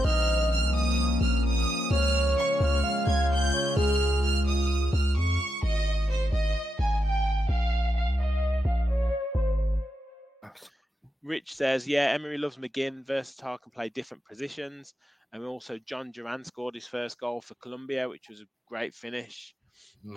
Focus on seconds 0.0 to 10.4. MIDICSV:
0, 0, Header, 1, 5, 480
1, 0, Start_track
1, 0, Key_signature, -4, "major"
1, 0, Tempo, 465116
1, 47, Time_signature, 4, 2, 24, 8
1, 10757, End_track
2, 0, Start_track
2, 0, Title_t, "Violin section"
2, 0, Program_c, 0, 48
2, 50, Note_on_c, 0, 89, 106
2, 500, Note_off_c, 0, 89, 0
2, 529, Note_on_c, 0, 89, 95
2, 723, Note_off_c, 0, 89, 0
2, 770, Note_on_c, 0, 87, 94
2, 1220, Note_off_c, 0, 87, 0
2, 1245, Note_on_c, 0, 89, 77
2, 1440, Note_off_c, 0, 89, 0
2, 1492, Note_on_c, 0, 87, 96
2, 1941, Note_off_c, 0, 87, 0
2, 1971, Note_on_c, 0, 89, 123
2, 2421, Note_off_c, 0, 89, 0
2, 2448, Note_on_c, 0, 85, 93
2, 2642, Note_off_c, 0, 85, 0
2, 2686, Note_on_c, 0, 89, 98
2, 3138, Note_off_c, 0, 89, 0
2, 3168, Note_on_c, 0, 92, 80
2, 3362, Note_off_c, 0, 92, 0
2, 3413, Note_on_c, 0, 91, 106
2, 3862, Note_off_c, 0, 91, 0
2, 3883, Note_on_c, 0, 89, 111
2, 4337, Note_off_c, 0, 89, 0
2, 4365, Note_on_c, 0, 89, 100
2, 4560, Note_off_c, 0, 89, 0
2, 4604, Note_on_c, 0, 87, 83
2, 5057, Note_off_c, 0, 87, 0
2, 5087, Note_on_c, 0, 89, 77
2, 5282, Note_off_c, 0, 89, 0
2, 5327, Note_on_c, 0, 85, 83
2, 5778, Note_off_c, 0, 85, 0
2, 5797, Note_on_c, 0, 75, 104
2, 6253, Note_off_c, 0, 75, 0
2, 6286, Note_on_c, 0, 72, 91
2, 6481, Note_off_c, 0, 72, 0
2, 6525, Note_on_c, 0, 75, 91
2, 6978, Note_off_c, 0, 75, 0
2, 7008, Note_on_c, 0, 80, 75
2, 7202, Note_off_c, 0, 80, 0
2, 7249, Note_on_c, 0, 79, 93
2, 7700, Note_off_c, 0, 79, 0
2, 7725, Note_on_c, 0, 77, 102
2, 8177, Note_off_c, 0, 77, 0
2, 8203, Note_on_c, 0, 77, 91
2, 8399, Note_off_c, 0, 77, 0
2, 8452, Note_on_c, 0, 75, 83
2, 8901, Note_off_c, 0, 75, 0
2, 8927, Note_on_c, 0, 77, 72
2, 9121, Note_off_c, 0, 77, 0
2, 9167, Note_on_c, 0, 73, 94
2, 9619, Note_off_c, 0, 73, 0
2, 9648, Note_on_c, 0, 72, 88
2, 9871, Note_off_c, 0, 72, 0
2, 10757, End_track
3, 0, Start_track
3, 0, Title_t, "Soft synth lead"
3, 0, Program_c, 1, 80
3, 47, Note_on_c, 1, 75, 112
3, 499, Note_off_c, 1, 75, 0
3, 1968, Note_on_c, 1, 73, 127
3, 2887, Note_off_c, 1, 73, 0
3, 2926, Note_on_c, 1, 77, 92
3, 3606, Note_off_c, 1, 77, 0
3, 3649, Note_on_c, 1, 73, 88
3, 3876, Note_off_c, 1, 73, 0
3, 3887, Note_on_c, 1, 68, 115
3, 4339, Note_off_c, 1, 68, 0
3, 10757, End_track
4, 0, Start_track
4, 0, Title_t, "Ambient pad"
4, 0, Program_c, 2, 92
4, 48, Note_on_c, 2, 53, 86
4, 48, Note_on_c, 2, 58, 80
4, 48, Note_on_c, 2, 61, 95
4, 1949, Note_off_c, 2, 53, 0
4, 1949, Note_off_c, 2, 58, 0
4, 1949, Note_off_c, 2, 61, 0
4, 1968, Note_on_c, 2, 49, 91
4, 1968, Note_on_c, 2, 56, 81
4, 1968, Note_on_c, 2, 65, 96
4, 5769, Note_off_c, 2, 56, 0
4, 5769, Note_off_c, 2, 65, 0
4, 5770, Note_off_c, 2, 49, 0
4, 10757, End_track
5, 0, Start_track
5, 0, Title_t, "808-style bass"
5, 0, Program_c, 3, 38
5, 48, Note_on_c, 3, 34, 107
5, 648, Note_on_c, 3, 36, 103
5, 663, Note_off_c, 3, 34, 0
5, 1218, Note_off_c, 3, 36, 0
5, 1248, Note_on_c, 3, 34, 104
5, 1709, Note_off_c, 3, 34, 0
5, 1968, Note_on_c, 3, 37, 109
5, 2429, Note_off_c, 3, 37, 0
5, 2688, Note_on_c, 3, 37, 107
5, 2918, Note_off_c, 3, 37, 0
5, 3168, Note_on_c, 3, 37, 107
5, 3629, Note_off_c, 3, 37, 0
5, 3888, Note_on_c, 3, 37, 111
5, 5046, Note_off_c, 3, 37, 0
5, 5088, Note_on_c, 3, 37, 109
5, 5328, Note_on_c, 3, 41, 100
5, 5344, Note_off_c, 3, 37, 0
5, 5556, Note_off_c, 3, 41, 0
5, 5808, Note_on_c, 3, 32, 109
5, 6499, Note_off_c, 3, 32, 0
5, 6528, Note_on_c, 3, 32, 104
5, 6758, Note_off_c, 3, 32, 0
5, 7008, Note_on_c, 3, 32, 105
5, 7699, Note_off_c, 3, 32, 0
5, 7728, Note_on_c, 3, 34, 105
5, 8328, Note_on_c, 3, 36, 101
5, 8344, Note_off_c, 3, 34, 0
5, 8898, Note_off_c, 3, 36, 0
5, 8928, Note_on_c, 3, 34, 106
5, 9389, Note_off_c, 3, 34, 0
5, 9648, Note_on_c, 3, 32, 104
5, 10094, Note_off_c, 3, 32, 0
5, 10757, End_track
0, 0, End_of_file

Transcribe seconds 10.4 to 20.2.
Fact. Rich says, Yeah, Emery loves McGinn, versatile, can play different positions. And also, Jhon Durán scored his first goal for Colombia, which was a great finish. Mm.